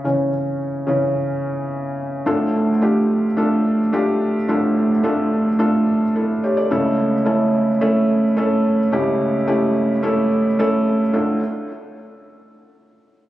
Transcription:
<<
  \new Staff \with { instrumentName = "Felt piano" } { \time 4/4 \key d \minor \tempo 4 = 108 << { r1 | r1 | r2. <e' a'>8 <g' cis''>16 <a' d''>16~ | <a' d''>16 r2. r8. |
r1 | r1 | } \\ { r1 | <a d' f' a'>4 <a d' f' g'>4 <a d' f' a'>4 <a d' f' g'>4 | <a d' f' a'>4 <a d' f' a'>4 <a d' f' a'>4 r4 | <a cis' e' a'>4 <a cis' e' a'>4 <a cis' e' a'>4 <a cis' e' a'>4 |
<a cis' e' g'>4 <a cis' e' g'>4 <a cis' e' a'>4 <a cis' e' a'>4 | <a d' f' a'>8 r2. r8 | } >> }
  \new Staff \with { instrumentName = "Felt piano" } { \clef bass \time 4/4 \key d \minor <cis e cis'>4. <cis e cis'>2~ <cis e cis'>8 | <d, a,>1 | <d, a,>1 | <cis, cis>1 |
<cis, cis>1 | d,8 r2. r8 | }
>>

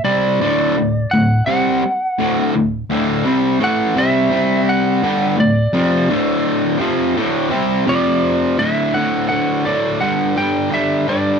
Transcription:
<<
  \new Staff \with { instrumentName = "Lead electric guitar" } { \time 4/4 \key d \mixolydian \tempo 4 = 84 d''4. fis''8 fis''4. r8 | r4 fis''8 e''4 fis''4 d''8~ | d''4. r4. d''4 | e''8 fis''8 fis''8 d''8 fis''8 g''8 e''8 d''8 | }
  \new Staff \with { instrumentName = "Distorted electric guitar" } { \clef bass \time 4/4 \key d \mixolydian <c g c'>8 <d, a, d>8 <d, a,>8 <d, a,>8 <c g c'>8 r8 <d, a, d>8 <d, a,>8 | <d, a, d>8 <c g c'>8 <a, e a>8 <c g c'>8 <c g c'>4 <g, d g>8 <d, a,>8 | <f, c f>8 <d, a, d>4 <f, c f>8 <d, a, d>8 <c g c'>8 <f, c f>4 | <d, a, d>8 <d, a, d>8 <d, a, d>8 <d, a, d>8 <g, d g>8 <g, d g>8 <g, d g>8 <g, d g>8 | }
>>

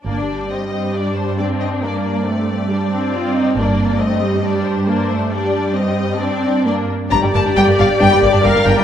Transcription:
<<
  \new Staff \with { instrumentName = "Violin section" } { \time 4/4 \key g \minor \tempo 4 = 136 d''4 ees''4 d''8 c''8 d''8 ees''8 | d''8 d''2.~ d''8 | d''4 ees''4 d''8 c''4. | d''4 ees''4 d''4 d''8 r8 |
bes''8 a''8 g''8 f''8 g''8 d''8 f''8 g''8 | }
  \new Staff \with { instrumentName = "Violin section" } { \time 4/4 \key g \minor << { d'4 c'8 c'8 d'4 d'4~ | d'4 c'4 d'4 f'8 ees'8 | d'4 c'4 d'4 d'4 | d'4 c'4 d'4 d'8 r8 |
d''1 | } \\ { r1 | r1 | r1 | r1 |
d'16 g16 bes16 d'16 g16 bes16 d'16 r16 d'16 g16 bes16 d'16 g16 bes16 d'16 g16 | } >> }
  \new Staff \with { instrumentName = "Viola section" } { \time 4/4 \key g \minor bes8 g2~ g8 c'4 | bes4 a4 g8 c'4. | bes4 a8 g4. bes8 a8 | g2 c'4 bes8 r8 |
g'2. bes'4 | }
  \new Staff \with { instrumentName = "Cello section" } { \clef bass \time 4/4 \key g \minor g,1~ | g,1 | g,1~ | g,2.~ g,8 r8 |
g,16 g,16 g,16 g,16 g,16 g,16 g,16 r16 g,16 g,16 g,16 g,16 g,16 g,16 g,16 g,16 | }
  \new Staff \with { instrumentName = "Double bass section" } { \clef bass \time 4/4 \key g \minor g,,4 r2. | r1 | g,,4 r2. | r1 |
g,,16 r16 g,,16 r16 g,,16 r16 g,,16 r16 g,,16 r16 g,,16 r16 g,,16 r16 g,,16 r16 | }
>>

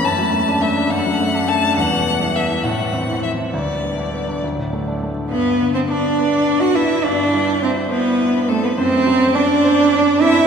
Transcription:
<<
  \new Staff \with { instrumentName = "Violin" } { \time 6/8 \key g \major \tempo 4. = 69 a''4 e''8 fis''4 a''8 | fis''4 e''8 fis''4 e''8 | d''4. r4. | b'8. c''16 d''4~ d''16 fis''16 e''8 |
d''4 c''8 b'4 a'16 b'16 | c''4 d''4. e''8 | }
  \new Staff \with { instrumentName = "Cello" } { \time 6/8 \key g \major a2. | g4. e4. | g4. fis4 r8 | b8. c'16 d'4~ d'16 fis'16 e'8 |
d'4 c'8 b4 a16 b16 | c'4 d'4. e'8 | }
  \new Staff \with { instrumentName = "Grand piano" } { \time 6/8 \key g \major fis,16 fis16 a16 d'16 a16 d'16 fis,16 fis16 a16 d'16 a16 d'16 | e,16 b,16 b16 e'16 b16 e'16 a,16 e16 c'16 e'16 c'16 e'16 | d,16 d16 b16 d'16 b16 d'16 d,16 a,16 a16 d'16 a16 d'16 | g,8 d8 d'8 b'8 d'8 b8 |
g,8 g8 e'8 c''8 e'8 c'8 | fis,8 fis8 d'8 c''8 d'8 c'8 | }
>>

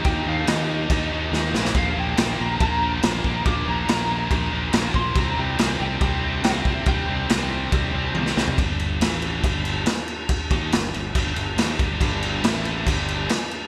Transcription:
<<
  \new Staff \with { instrumentName = "Lead electric guitar" } { \time 4/4 \key g \minor \tempo 4 = 140 g''8 f''8 ees''2~ ees''8 r8 | f''8 g''8 g''8 bes''8 bes''2 | d'''8 bes''8 bes''2~ bes''8 c'''8 | bes''8 g''4 g''4. e''4 |
g''2. r4 | r1 | r1 | r1 | }
  \new Staff \with { instrumentName = "Distorted electric guitar" } { \clef bass \time 4/4 \key g \minor <ees bes ees'>8 <ees bes ees'>8 <ees bes ees'>8 <ees bes ees'>8 <ees bes ees'>8 <ees bes ees'>8 <ees bes ees'>8 <bes, f bes>8 | <bes, f bes>8 <bes, f bes>8 <bes, f bes>8 <bes, f bes>8 <bes, f bes>8 <bes, f bes>8 <bes, f bes>8 <bes, f bes>8 | <bes, f bes>8 <bes, f bes>8 <bes, f bes>8 <bes, f bes>8 <bes, f bes>8 <bes, f bes>8 <bes, f bes>8 <bes, f bes>8 | <c g c'>8 <c g c'>8 <c g c'>8 <c g c'>8 <c g c'>8 <c g c'>8 <c g c'>8 <c g c'>8 |
<c g c'>8 <c g c'>8 <c g c'>8 <c g c'>8 <c g c'>8 <c g c'>8 <c g c'>8 <c g c'>8 | r1 | r1 | <g, d g>4 <a, e a>4 <g, d g>4 r4 | }
  \new Staff \with { instrumentName = "Distorted electric guitar" } { \clef bass \time 4/4 \key g \minor <ees bes ees'>8 <ees bes ees'>8 <ees bes ees'>8 <ees bes ees'>8 <ees bes ees'>8 <ees bes ees'>8 <ees bes ees'>8 <bes, f bes>8 | <bes, f bes>8 <bes, f bes>8 <bes, f bes>8 <bes, f bes>8 <bes, f bes>8 <bes, f bes>8 <bes, f bes>8 <bes, f bes>8 | <bes, f bes>8 <bes, f bes>8 <bes, f bes>8 <bes, f bes>8 <bes, f bes>8 <bes, f bes>8 <bes, f bes>8 <bes, f bes>8 | <c g c'>8 <c g c'>8 <c g c'>8 <c g c'>8 <c g c'>8 <c g c'>8 <c g c'>8 <c g c'>8 |
<c g c'>8 <c g c'>8 <c g c'>8 <c g c'>8 <c g c'>8 <c g c'>8 <c g c'>8 <c g c'>8 | <g, d g>4 <a, e a>4 <g, d g>4 r4 | r8 <ees bes ees'>8 <g, d>8 <g, d>8 <g, d g>8 <g, d>8 <ees bes ees'>8 <g, d g>8 | <g, d g>4 <a, e a>4 <g, d g>4 r4 | }
  \new Staff \with { instrumentName = "Fingered electric bass" } { \clef bass \time 4/4 \key g \minor ees,8 ees,8 ees,4 ees,8 ees,8 ees,8 bes,,8 | bes,,8 bes,,8 bes,,8 bes,,8 bes,,4 bes,,8 bes,,8 | bes,,8 bes,,8 bes,,4 bes,,8 bes,,8 bes,,8 bes,,8 | c,8 c,8 c,8 c,8 c,4 c,8 c,8 |
c,8 c,8 c,4 c,8 c,8 c,8 c,8 | g,,4 a,,4 g,,4 r4 | r8 ees,8 g,,8 g,,8 g,,8 g,,8 ees,8 g,,8 | g,,4 a,,4 g,,4 r4 | }
  \new DrumStaff \with { instrumentName = "Drums" } \drummode { \time 4/4 <cymc bd>4 <cymc sn>4 <cymc bd>4 sn8 sn16 sn16 | <cymc bd>4 <cymc sn>4 <cymc bd>4 <cymc sn>8 bd8 | <cymc bd>4 <cymc sn>4 <cymc bd>4 <cymc sn>8 bd8 | <cymc bd>4 <cymc sn>4 <cymc bd>4 <cymc sn>8 bd8 |
<cymc bd>4 <cymc sn>4 <cymc bd>4 tommh16 sn16 sn16 tomfh16 | <cymc bd>8 cymc8 <cymc sn>8 cymc8 <cymc bd>8 cymc8 <cymc sn>8 cymc8 | <cymc bd>8 <cymc bd>8 <cymc sn>8 cymc8 <cymc bd>8 cymc8 <cymc sn>8 <cymc bd>8 | <cymc bd>8 cymc8 <cymc sn>8 cymc8 <cymc bd>8 cymc8 <cymc sn>8 cymc8 | }
>>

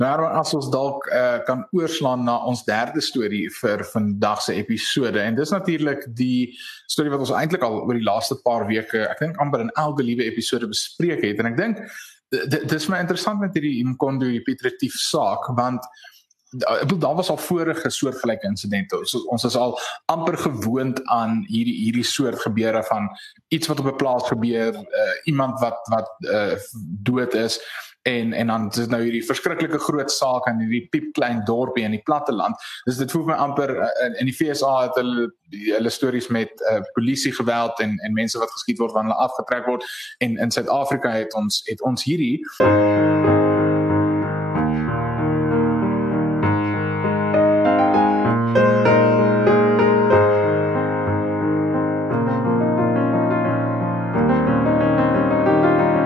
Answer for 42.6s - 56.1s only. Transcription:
<<
  \new Staff \with { instrumentName = "Upright piano" } { \time 3/4 \key aes \major \tempo 4 = 95 << { c''4 aes'4 r4 | r2. | r4. ees''8 f''16 g''16 aes''8 | r8 c''8 bes'4 aes'8 bes'8 |
c''4 r2 | bes16 c'16 bes16 ees'16 f'16 des'16 ees'16 f'16 des'4 | bes16 c'16 des'16 ees'16 des'16 c'16 des'16 ees'16 g'16 f'16 ees'16 des'16 | } \\ { <ees' aes'>4 <c' ees'>4. r8 | r2. | r2. | r4 ees'4. r8 |
<ees' aes'>4. r4. | des4. r4. | g4. r4. | } >> }
  \new Staff \with { instrumentName = "Upright piano" } { \clef bass \time 3/4 \key aes \major aes,8 ees8 aes,8 ees8 aes,8 ees8 | ees,8 bes,8 ees8 bes8 g8 ees8 | aes,8 ees8 aes8 ees'8 c'8 aes8 | bes,8 aes8 bes,8 aes8 bes,8 aes8 |
aes,8 ees8 c'8 aes,8 ees8 c'8 | bes,8 f8 bes,8 f8 bes,8 f8 | ees,8 bes,8 ees8 g8 ees8 g8 | }
>>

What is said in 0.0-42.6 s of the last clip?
Maar as ons dalk uh, kan oorslaan na ons derde storie vir vandag se episode en dis natuurlik die storie wat ons eintlik al oor die laaste paar weke, ek dink amper in elke liewe episode bespreek het en ek dink dis my interessant met hierdie Imkondo Petretief saak want ek bedoel daar was al vorige soortgelyke insidente. So, ons is al amper gewoond aan hierdie hierdie soort gebeure van iets wat op 'n plaas gebeur, uh, iemand wat wat uh, dood is en en dan is nou hierdie verskriklike groot saak in hierdie piep klein dorpie in die platte land. Dus dit voel my amper uh, in die FSA het hulle hulle stories met uh, polisie geweld en en mense wat geskiet word wanneer hulle afgetrek word en in Suid-Afrika het ons het ons hierdie